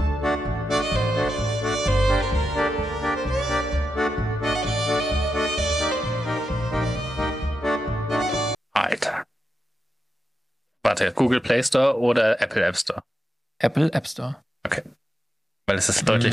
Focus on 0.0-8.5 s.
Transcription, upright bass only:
0, 0, Header, 1, 2, 480
1, 0, Start_track
1, 0, Tempo, 463320
1, 1926, Time_signature, 4, 2, 24, 8
1, 8856, End_track
2, 0, Start_track
2, 0, Title_t, "Upright bass"
2, 0, Program_c, 0, 32
2, 0, Note_on_c, 0, 38, 104
2, 279, Note_off_c, 0, 38, 0
2, 469, Note_on_c, 0, 33, 99
2, 761, Note_off_c, 0, 33, 0
2, 950, Note_on_c, 0, 33, 105
2, 1243, Note_off_c, 0, 33, 0
2, 1433, Note_on_c, 0, 33, 94
2, 1726, Note_off_c, 0, 33, 0
2, 1924, Note_on_c, 0, 31, 109
2, 2214, Note_off_c, 0, 31, 0
2, 2405, Note_on_c, 0, 38, 108
2, 2695, Note_off_c, 0, 38, 0
2, 2884, Note_on_c, 0, 38, 88
2, 3175, Note_off_c, 0, 38, 0
2, 3367, Note_on_c, 0, 36, 86
2, 3657, Note_off_c, 0, 36, 0
2, 3857, Note_on_c, 0, 38, 96
2, 4144, Note_off_c, 0, 38, 0
2, 4330, Note_on_c, 0, 33, 106
2, 4618, Note_off_c, 0, 33, 0
2, 4813, Note_on_c, 0, 33, 89
2, 5100, Note_off_c, 0, 33, 0
2, 5297, Note_on_c, 0, 38, 78
2, 5582, Note_off_c, 0, 38, 0
2, 5777, Note_on_c, 0, 39, 86
2, 6062, Note_off_c, 0, 39, 0
2, 6251, Note_on_c, 0, 34, 88
2, 6536, Note_off_c, 0, 34, 0
2, 6734, Note_on_c, 0, 34, 92
2, 6874, Note_off_c, 0, 34, 0
2, 6971, Note_on_c, 0, 34, 77
2, 7182, Note_off_c, 0, 34, 0
2, 7204, Note_on_c, 0, 36, 80
2, 7417, Note_off_c, 0, 36, 0
2, 7440, Note_on_c, 0, 38, 74
2, 7655, Note_off_c, 0, 38, 0
2, 7685, Note_on_c, 0, 38, 86
2, 7969, Note_off_c, 0, 38, 0
2, 8158, Note_on_c, 0, 33, 94
2, 8442, Note_off_c, 0, 33, 0
2, 8634, Note_on_c, 0, 33, 81
2, 8856, Note_off_c, 0, 33, 0
2, 8856, End_track
0, 0, End_of_file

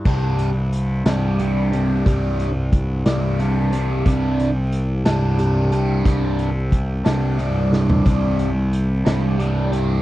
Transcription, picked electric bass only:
0, 0, Header, 1, 2, 480
1, 0, Start_track
1, 0, Tempo, 666667
1, 39, Time_signature, 6, 3, 24, 8
1, 7210, End_track
2, 0, Start_track
2, 0, Title_t, "Picked electric bass"
2, 0, Program_c, 0, 34
2, 41, Note_on_c, 0, 36, 92
2, 732, Note_off_c, 0, 36, 0
2, 760, Note_on_c, 0, 36, 89
2, 1452, Note_off_c, 0, 36, 0
2, 1486, Note_on_c, 0, 36, 88
2, 2174, Note_off_c, 0, 36, 0
2, 2202, Note_on_c, 0, 36, 88
2, 2892, Note_off_c, 0, 36, 0
2, 2924, Note_on_c, 0, 36, 91
2, 3613, Note_off_c, 0, 36, 0
2, 3642, Note_on_c, 0, 36, 94
2, 4331, Note_off_c, 0, 36, 0
2, 4361, Note_on_c, 0, 36, 85
2, 5050, Note_off_c, 0, 36, 0
2, 5082, Note_on_c, 0, 36, 92
2, 5771, Note_off_c, 0, 36, 0
2, 5804, Note_on_c, 0, 36, 98
2, 6492, Note_off_c, 0, 36, 0
2, 6525, Note_on_c, 0, 36, 95
2, 7210, Note_off_c, 0, 36, 0
2, 7210, End_track
0, 0, End_of_file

